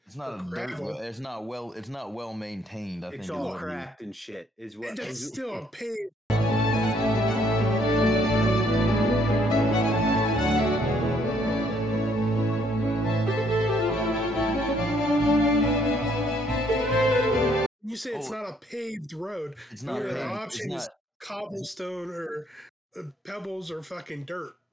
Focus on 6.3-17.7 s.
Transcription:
Already playing: A1 A2
6.30 E3 A3 E4 C#5
6.40 G#5
6.50 A1 A2 A3 C#4 A4 A5
6.72 E3 A3 E4 C#5 G#5
6.83 F#5
6.93 A1 A2 A3 C#4 G4 A4 E5
7.16 G3 A3 E4 G4
7.27 F#5
7.36 A1 A2 A3 C#4 G4 A4 E5
7.59 G3 A3 E4 G4 C#5
7.70 C#5
7.80 A1 A2 A3 D4 A4 D5
8.03 F#3 A3 F#4 D5
8.24 A1 A2 A3 D4 A4
8.45 F#3 A3 F#4 D5
8.66 A1 A2 E3 B3 D4 B4
8.87 G#3 D4 E4 G#4
9.08 A1 A2 E3 B3 D4 B4
9.29 G#3 D4 E4 G#4
9.50 A1 A2 E3 C#4 A4 E5
9.72 A3 E4 C#5 F#5
9.83 G#5
9.93 A1 A2 E3 C#4 A4 A5
10.15 A3 E4 C#5
10.26 G#5
10.36 D2 F#3 D4 A4 F#5
10.59 A3 F#4 D5 E5
10.71 D5
10.80 E1 E2 G#3 B3 G#4 C#5
11.02 E3 G#3 E4 B4
11.15 B4
11.25 A1 A2 A3 C#4 A4 D5
11.47 E3 C#4 E4 C#5
11.70 A1 A2 A3 C#4 A4 C#5
11.92 E3 C#4 E4 C#5
12.14 A1 A2 A3 C#4 A4
12.36 E3 C#4 E4 C#5
12.60 A1 A2 A3 C#4 A4
12.82 E3 C#4 E4 C#5
13.04 A1 C5 E5 A5
13.26 G4 C5 E5 A5
13.37 A4
13.48 A1 A4 C5 E5 A5
13.69 G4 C5 E5 A5
13.80 F4
13.90 A1 A3 E4 C#5 G5 A5
14.12 C#5 G5 A5
14.24 F4
14.34 A1 G3 E4 C#5 G5 A5
14.55 C#4 C#5 G5 A5
14.67 C#4
14.77 A1 F3 D4 D5 F5 A5
14.98 D5 F5 A5
15.19 A1 A3 D5 F5 A5
15.39 D5 F5 A5
15.61 A1 B3 B4 E5 G#5
15.83 B4 E5 G#5
16.03 A1 B4 E5 G#5
16.25 B4 E5 G#5
16.47 A1 C4 C5 E5 A5
16.68 A4 C5 E5 A5
16.78 B4
16.89 A1 C5 E5 A5
17.09 B4 C5 E5 A5
17.22 A4
17.31 D2 B3 G4 D5 F5 A5
17.53 D5 F5 A5

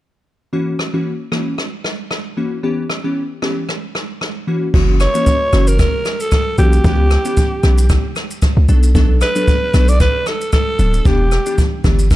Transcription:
0.53 E3 A#3 C#4 F#4
0.79 cross-stick
0.93 E3 A#3 C#4 F#4
1.32 E3 A#3 C#4 F#4, cross-stick
1.58 cross-stick
1.84 cross-stick
2.11 cross-stick
2.37 E3 A#3 C#4 F#4
2.63 E3 B3 C#4 G4
2.90 cross-stick
3.04 E3 B3 C#4 G4
3.42 E3 B3 C#4 G4, cross-stick
3.69 cross-stick
3.95 cross-stick
4.21 cross-stick
4.47 E3 A#3 C#4 F#4
4.74 F#1 E3 A#3 C#4 F#4, kick, crash
5.00 C#5, cross-stick, shaker
5.15 E3 A#3 C#4 F#4, shaker
5.27 kick, shaker
5.53 F#1 E3 A#3 C#4 F#4, cross-stick, shaker
5.67 A#4, shaker
5.79 A#4, kick, cross-stick, shaker
6.05 cross-stick, shaker
6.20 A4, shaker
6.31 kick, cross-stick, shaker
6.58 B1 E3 A#3 C#4 F#4 G4, shaker
6.73 shaker
6.84 C#2 E3 B3 C#4 G4, kick, shaker
7.11 cross-stick, shaker
7.25 E3 B3 C#4 G4, shaker
7.37 kick, shaker
7.63 B1 E3 B3 C#4 G4, cross-stick, shaker
7.78 shaker
7.90 kick, cross-stick, shaker
8.16 cross-stick, shaker
8.31 shaker
8.42 kick, cross-stick, shaker
8.57 C#2
8.68 B1 F#3 B3 D4 A4, shaker
8.83 shaker
8.95 F#3 B3 D4 A4, kick, shaker
9.21 B4, cross-stick, shaker
9.35 F#3 B3 D4 A4, shaker
9.48 kick, shaker
9.73 B1 F#3 B3 D4 A4, cross-stick, shaker
9.88 D5, shaker
10.00 B4, kick, cross-stick, shaker
10.26 A4, cross-stick, shaker
10.41 shaker
10.52 A4, kick, cross-stick, shaker
10.79 D1 F#3 B3 D4 A4, shaker
10.94 shaker
11.05 E1 E3 B3 D4 G4, kick, shaker
11.32 cross-stick, shaker
11.46 E3 B3 D4 G4, shaker
11.58 kick, shaker
11.84 G1 E3 B3 D4 G4, kick, cross-stick, shaker
11.99 shaker
12.11 kick, cross-stick, shaker

